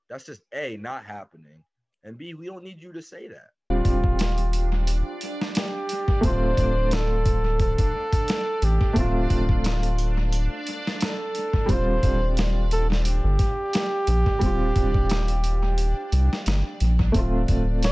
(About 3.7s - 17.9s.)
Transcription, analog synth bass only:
3.70 3.81 D#1 medium
3.85 5.03 D#1 medium
6.24 6.54 D1 medium
6.57 7.75 D1 medium
7.79 7.92 F1 medium
8.62 8.79 A1 medium
8.96 9.27 D1 medium
9.30 10.48 D1 medium
11.69 11.99 D#1 medium
12.03 13.21 D#1 medium
13.24 13.38 G1 medium
14.08 14.24 A#1 medium
14.42 14.72 D#1 medium
14.76 15.93 D#1 medium
16.12 16.29 C2 medium
16.47 16.63 G1 medium
16.81 17.11 A#1 medium
17.15 17.45 D1 loud
17.49 17.91 D1 medium

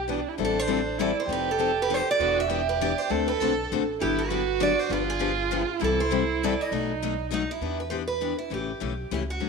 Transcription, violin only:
0.10 0.30 D4 medium
0.29 0.39 E4 medium
0.39 1.00 D4 medium
0.99 1.27 E4 medium
1.28 2.15 G4 loud
2.19 2.47 F#4 medium
2.50 3.12 G4 medium
3.11 3.88 A4 loud
4.01 4.29 E4 medium
4.29 4.93 F#4 loud
4.92 5.82 F4 loud
5.81 6.74 E4 medium
6.73 7.50 D#4 medium

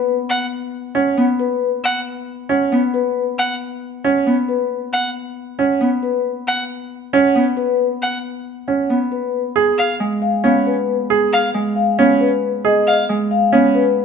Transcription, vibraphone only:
0.00 0.14 B4 medium
0.95 1.24 F#5 medium
1.40 1.68 B4 medium
2.50 2.79 F#5 medium
2.94 3.23 B4 medium
4.04 4.33 F#5 medium
4.48 4.77 B4 medium
5.59 5.87 F#5 medium
6.03 6.31 B4 medium
7.13 7.42 F#5 medium
7.57 7.86 B4 medium
8.68 8.96 F#5 soft
9.12 9.40 B4 soft
10.22 10.51 F5 medium
10.66 10.95 B4 medium
11.76 12.05 F5 medium
12.21 12.49 B4 medium
12.65 12.93 D#5 medium
13.31 13.60 F5 medium
13.75 14.04 B4 medium

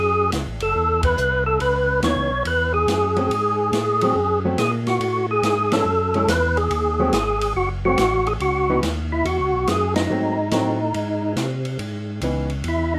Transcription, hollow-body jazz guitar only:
2.04 2.29 E3 medium
2.04 2.29 B3 medium
2.04 2.30 D#4 medium
3.17 3.29 F#3 medium
3.17 3.30 A3 medium
3.17 3.30 C4 medium
4.03 4.15 F#3 medium
4.03 4.15 A3 medium
4.03 4.15 C4 medium
4.45 4.57 F#3 medium
4.45 4.58 A3 medium
4.45 4.58 C4 medium
5.73 5.85 G#3 medium
5.73 5.85 C#4 medium
5.73 5.86 E4 medium
6.15 6.27 G#3 medium
6.15 6.28 C#4 medium
6.15 6.28 E4 medium
7.00 7.12 F#3 medium
7.00 7.12 A3 medium
7.00 7.13 C4 medium
7.85 7.97 F#3 medium
7.85 7.98 A3 medium
7.85 7.98 C4 medium
8.70 8.82 E3 medium
8.70 8.82 B3 medium
8.70 8.83 D#4 medium
10.10 10.36 F#3 medium
10.10 10.36 A3 medium
10.10 10.36 C4 medium
10.52 10.78 F#3 medium
10.52 10.78 A3 medium
10.52 10.78 C4 medium
12.23 12.48 E3 medium
12.23 12.49 B3 medium
12.23 12.49 D#4 medium

